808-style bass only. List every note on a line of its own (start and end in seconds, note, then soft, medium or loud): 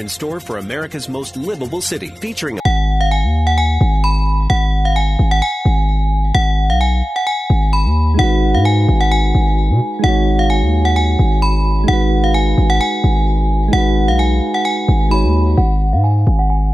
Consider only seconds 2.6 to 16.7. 2.65 3.25 G#1 loud
3.24 3.78 D#2 loud
3.81 4.47 G#1 loud
4.50 5.16 G#1 loud
5.19 5.41 G#1 loud
5.65 6.32 G#1 loud
6.34 6.71 G#1 loud
6.70 7.02 B1 loud
7.50 7.87 G#1 loud
7.85 8.17 D#2 loud
8.19 8.56 G#1 loud
8.54 8.87 G#2 loud
8.88 9.33 G#1 loud
9.35 9.71 G#1 loud
9.70 9.80 B2 loud
10.04 10.64 G#1 loud
10.62 11.16 D#2 loud
11.19 11.86 G#1 loud
11.88 12.55 G#1 loud
12.58 12.80 G#1 loud
13.04 13.70 G#1 loud
13.73 14.10 G#1 loud
14.08 14.40 B1 loud
14.88 15.25 G#1 loud
15.24 15.56 D#2 loud
15.58 15.94 G#1 loud
15.93 16.25 G#2 loud
16.27 16.71 G#1 loud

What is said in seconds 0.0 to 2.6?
in store for America's most livable city, featuring